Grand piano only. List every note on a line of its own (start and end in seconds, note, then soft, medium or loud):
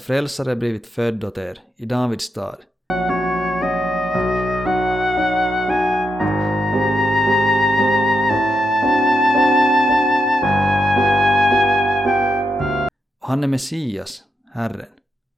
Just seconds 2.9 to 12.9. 2.90 4.16 A#1 medium
2.90 3.05 F#3 medium
2.90 3.05 C#4 soft
2.90 3.05 F#4 medium
3.08 3.58 F#3 medium
3.08 3.58 C#4 medium
3.08 3.58 F#4 medium
3.62 4.10 F#3 soft
3.62 4.10 C#4 soft
3.62 4.10 F#4 medium
4.15 4.65 B1 medium
4.65 5.13 F#3 soft
4.65 5.14 D#4 soft
4.65 5.14 F#4 medium
5.17 5.66 F#3 medium
5.17 5.66 D#4 medium
5.17 5.66 F#4 medium
5.68 6.17 F#3 soft
5.68 6.17 D#4 soft
5.68 6.17 F#4 medium
6.19 6.71 G#1 medium
6.19 6.72 G#2 medium
6.72 7.21 G#3 medium
6.72 7.21 C4 medium
6.72 7.22 G4 medium
7.26 7.74 G#3 soft
7.26 7.74 C4 soft
7.26 7.75 G4 medium
7.78 8.26 G#3 medium
7.78 8.27 C4 medium
7.78 8.27 G4 medium
8.30 8.81 A2 medium
8.82 9.31 C4 medium
8.82 9.32 D4 medium
8.82 9.32 F#4 medium
9.35 9.85 C4 medium
9.35 9.85 D4 medium
9.35 9.86 F#4 medium
9.89 10.39 C4 soft
9.89 10.39 D4 soft
9.89 10.39 F#4 medium
10.42 10.95 G1 medium
10.42 10.95 G2 medium
10.96 11.46 B3 medium
10.96 11.47 F4 medium
10.96 11.47 G4 medium
11.51 12.01 B3 medium
11.51 12.02 F4 medium
11.51 12.02 G4 medium
12.05 12.56 B3 medium
12.05 12.56 F4 medium
12.05 12.56 G4 medium
12.60 12.89 D2 medium